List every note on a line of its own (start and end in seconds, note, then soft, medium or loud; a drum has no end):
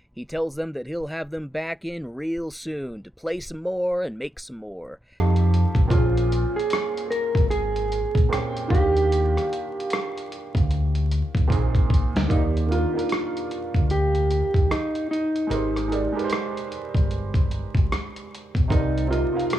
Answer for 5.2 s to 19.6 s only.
5.20 5.63 F2 loud
5.20 5.85 F3 medium
5.20 5.86 C4 medium
5.20 5.47 D#4 medium
5.20 5.87 D#4 medium
5.20 5.87 G4 medium
5.20 5.88 A4 medium
5.36 closed hi-hat soft
5.54 closed hi-hat medium
5.75 5.88 A1 medium
5.75 kick medium
5.75 closed hi-hat soft
5.88 6.43 A#1 loud
5.88 7.41 A#2 medium
5.88 7.42 A#3 medium
5.88 7.43 C4 medium
5.88 7.43 C#4 medium
5.88 6.57 F4 loud
5.88 kick loud
5.88 closed hi-hat loud
5.93 7.44 G#4 medium
6.17 closed hi-hat medium
6.32 closed hi-hat medium
6.56 7.10 G#4 loud
6.56 closed hi-hat soft
6.70 cross-stick loud
6.70 closed hi-hat medium
6.98 closed hi-hat soft
7.11 7.48 A#4 loud
7.11 closed hi-hat medium
7.35 8.01 G#1 medium
7.35 kick medium
7.35 closed hi-hat soft
7.50 8.70 G#4 loud
7.50 closed hi-hat medium
7.76 closed hi-hat soft
7.92 closed hi-hat medium
8.15 8.28 A#1 medium
8.15 kick medium
8.15 closed hi-hat medium
8.29 8.69 A#2 medium
8.29 8.67 A#3 medium
8.29 8.70 C4 medium
8.29 8.71 C#4 medium
8.29 cross-stick loud
8.33 8.72 G5 medium
8.33 closed hi-hat loud
8.57 closed hi-hat soft
8.68 9.36 D#2 loud
8.68 10.22 D#3 medium
8.68 10.22 A#3 medium
8.68 10.23 D4 medium
8.68 10.23 F4 medium
8.68 11.06 G4 medium
8.68 kick loud
8.73 10.24 G4 medium
8.73 closed hi-hat medium
8.97 closed hi-hat soft
9.12 closed hi-hat medium
9.37 cross-stick soft
9.37 closed hi-hat medium
9.53 closed hi-hat medium
9.80 closed hi-hat medium
9.90 cross-stick loud
9.90 closed hi-hat medium
10.17 closed hi-hat soft
10.32 closed hi-hat medium
10.55 11.20 D2 medium
10.55 kick medium
10.55 closed hi-hat soft
10.71 closed hi-hat medium
10.95 closed hi-hat medium
11.12 closed hi-hat medium
11.35 11.47 D#2 medium
11.35 kick medium
11.35 closed hi-hat medium
11.48 12.03 A#1 medium
11.48 12.25 A#2 medium
11.48 12.26 A#3 medium
11.48 12.26 C4 medium
11.48 12.27 D#4 medium
11.48 kick medium
11.52 12.27 G#4 medium
11.52 closed hi-hat medium
11.75 kick medium
11.75 closed hi-hat soft
11.90 kick medium
11.90 closed hi-hat medium
12.15 12.27 D2 medium
12.15 snare medium
12.15 closed hi-hat soft
12.28 12.83 D#2 loud
12.28 12.66 D#3 medium
12.28 12.67 A#3 medium
12.28 12.69 F4 medium
12.28 12.68 D5 medium
12.28 kick loud
12.28 closed hi-hat medium
12.32 12.43 D#4 medium
12.32 12.69 G4 medium
12.57 closed hi-hat soft
12.67 12.92 D#3 medium
12.67 12.92 A#3 medium
12.67 12.93 D4 medium
12.67 12.94 F4 medium
12.72 13.94 F4 medium
12.72 12.94 A#4 medium
12.72 closed hi-hat medium
12.92 14.42 A#3 medium
12.92 14.43 D4 medium
12.92 14.41 D#4 medium
12.92 14.43 F4 medium
12.97 14.44 A#4 medium
12.97 closed hi-hat soft
13.09 cross-stick loud
13.09 closed hi-hat medium
13.37 closed hi-hat soft
13.51 closed hi-hat medium
13.74 14.40 D2 medium
13.74 kick medium
13.74 closed hi-hat soft
13.90 14.73 G4 loud
13.90 closed hi-hat medium
14.15 closed hi-hat soft
14.31 closed hi-hat medium
14.54 14.67 D#2 medium
14.54 kick medium
14.54 closed hi-hat soft
14.71 15.10 D#4 medium
14.71 cross-stick loud
14.71 closed hi-hat medium
14.95 closed hi-hat soft
15.11 16.67 D#4 medium
15.11 closed hi-hat medium
15.36 closed hi-hat soft
15.47 16.03 G#1 loud
15.47 15.86 G#3 medium
15.47 15.87 D#4 medium
15.47 15.88 G4 medium
15.47 15.88 A#4 medium
15.51 15.89 C5 medium
15.51 closed hi-hat medium
15.76 cross-stick soft
15.76 closed hi-hat soft
15.88 16.11 G#3 medium
15.88 16.13 D#4 medium
15.88 16.13 G4 medium
15.88 16.14 A#4 medium
15.92 16.15 D5 medium
15.92 closed hi-hat medium
16.12 17.61 G#3 medium
16.12 17.62 D#4 medium
16.12 17.63 G4 medium
16.12 17.63 A#4 medium
16.18 16.21 B4 medium
16.18 closed hi-hat soft
16.24 17.67 C5 loud
16.30 cross-stick loud
16.30 closed hi-hat medium
16.57 closed hi-hat medium
16.72 closed hi-hat medium
16.95 17.60 G1 medium
16.95 kick medium
16.95 closed hi-hat soft
17.11 closed hi-hat medium
17.34 kick medium
17.34 closed hi-hat soft
17.51 closed hi-hat medium
17.75 17.87 G#1 medium
17.75 kick medium
17.75 closed hi-hat medium
17.92 cross-stick medium
17.92 closed hi-hat medium
18.16 closed hi-hat soft
18.35 closed hi-hat medium
18.55 18.67 B1 medium
18.55 kick medium
18.55 closed hi-hat soft
18.68 19.23 C2 loud
18.68 19.06 C3 medium
18.68 19.07 C4 medium
18.68 19.08 D#4 medium
18.68 19.07 D#4 loud
18.68 19.09 A#4 medium
18.68 kick loud
18.72 19.09 D5 medium
18.72 closed hi-hat medium
18.98 closed hi-hat soft
19.07 19.30 C3 medium
19.07 19.31 C4 medium
19.07 19.33 D#4 medium
19.07 19.59 F4 medium
19.07 19.34 A#4 medium
19.12 19.34 D#5 medium
19.12 closed hi-hat medium
19.31 19.59 C3 medium
19.31 19.59 C4 medium
19.31 19.59 D#4 medium
19.31 19.59 A#4 medium
19.36 19.59 F5 medium
19.36 closed hi-hat soft
19.50 cross-stick loud
19.50 closed hi-hat medium